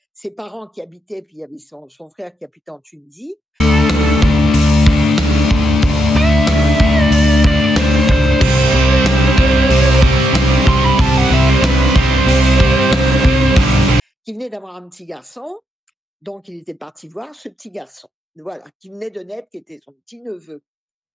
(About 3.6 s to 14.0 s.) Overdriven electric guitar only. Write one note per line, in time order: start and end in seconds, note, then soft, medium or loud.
3.60 3.89 D3 medium
3.60 3.90 A3 medium
3.60 3.90 D4 loud
3.90 4.22 D3 loud
3.90 4.23 A3 medium
3.90 4.23 D4 loud
4.22 4.53 D3 medium
4.22 4.54 A3 loud
4.22 4.54 D4 loud
4.54 4.86 D3 loud
4.54 4.86 A3 loud
4.54 4.87 D4 loud
4.87 5.18 D3 medium
4.87 5.18 A3 medium
4.87 5.19 D4 medium
5.19 5.50 D3 medium
5.19 5.50 A3 medium
5.19 5.50 D4 loud
5.51 5.82 D3 medium
5.51 5.83 A3 medium
5.51 5.83 D4 medium
5.84 6.14 D3 loud
5.84 6.15 A3 loud
5.84 6.15 D4 loud
6.16 6.46 D3 medium
6.16 6.47 A3 medium
6.16 6.47 D4 medium
6.47 6.80 D3 medium
6.47 6.80 A3 medium
6.47 6.81 D4 loud
6.81 7.11 D3 medium
6.81 7.12 A3 medium
6.81 7.12 D4 loud
7.12 7.43 D3 loud
7.12 7.44 A3 loud
7.12 7.44 D4 loud
7.45 7.75 D3 medium
7.45 7.76 A3 medium
7.45 7.77 D4 medium
7.77 8.08 D3 medium
7.77 8.09 A3 loud
7.77 8.09 D4 loud
8.09 8.39 D3 medium
8.09 8.40 A3 medium
8.09 8.40 D4 medium
8.41 8.74 C3 medium
8.41 8.74 G3 loud
8.41 8.74 C4 loud
8.74 9.05 C3 medium
8.74 9.06 G3 loud
8.74 9.06 C4 loud
9.06 9.38 C3 medium
9.06 9.38 G3 loud
9.06 9.39 C4 loud
9.38 9.69 C3 medium
9.38 9.70 G3 medium
9.38 9.70 C4 medium
9.70 10.01 C3 loud
9.70 10.02 G3 loud
9.70 10.02 C4 loud
10.03 10.33 C3 medium
10.03 10.34 G3 medium
10.03 10.34 C4 medium
10.34 10.65 C3 medium
10.34 10.66 G3 loud
10.34 10.66 C4 loud
10.66 10.97 C3 medium
10.66 10.98 G3 medium
10.66 10.98 C4 medium
10.98 11.30 C3 loud
10.98 11.31 G3 loud
10.98 11.31 C4 loud
11.31 11.62 C3 medium
11.31 11.63 G3 medium
11.31 11.62 C4 medium
11.63 11.94 C3 medium
11.63 11.95 G3 medium
11.63 11.95 C4 loud
11.95 12.26 C3 medium
11.95 12.28 G3 loud
11.95 12.27 C4 medium
12.27 12.58 C3 loud
12.27 12.60 G3 loud
12.27 12.59 C4 loud
12.60 12.91 C3 medium
12.60 12.92 G3 medium
12.60 12.92 C4 loud
12.92 13.23 C3 medium
12.92 13.24 G3 loud
12.92 13.24 C4 loud
13.24 13.55 C3 medium
13.24 13.58 G3 loud
13.24 13.55 C4 medium
13.57 13.88 G2 loud
13.57 13.88 D3 loud
13.57 13.89 G3 loud
13.89 14.00 G2 medium
13.89 14.00 D3 loud
13.89 14.00 G3 loud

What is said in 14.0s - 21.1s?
qui venait d'avoir un petit garçon, donc il était parti voir ce petit garçon, voilà, qui venait de naître, qui était son petit neveu.